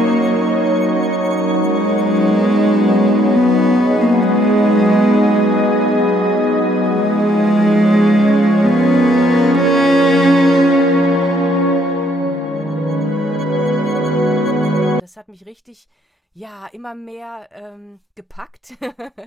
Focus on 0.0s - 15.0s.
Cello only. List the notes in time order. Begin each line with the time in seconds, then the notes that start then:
Already playing: A#3
1.60 G#3
3.36 B3
4.01 A#3
4.23 G#3
6.89 G#3
8.65 B3
9.55 C#4